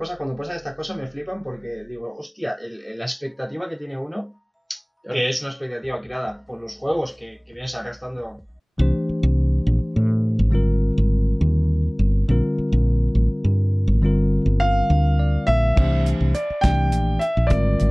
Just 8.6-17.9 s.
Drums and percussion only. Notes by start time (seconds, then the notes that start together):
15.77 kick, crash
16.06 closed hi-hat
16.35 closed hi-hat
16.63 kick, snare, closed hi-hat
16.92 closed hi-hat
17.21 closed hi-hat
17.50 kick, closed hi-hat
17.80 closed hi-hat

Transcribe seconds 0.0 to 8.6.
cosas. Cuando pasan estas cosas me flipan porque digo, hostia, el- el- la expectativa que tiene uno, que es una expectativa creada por los juegos que, que vienes arrastrando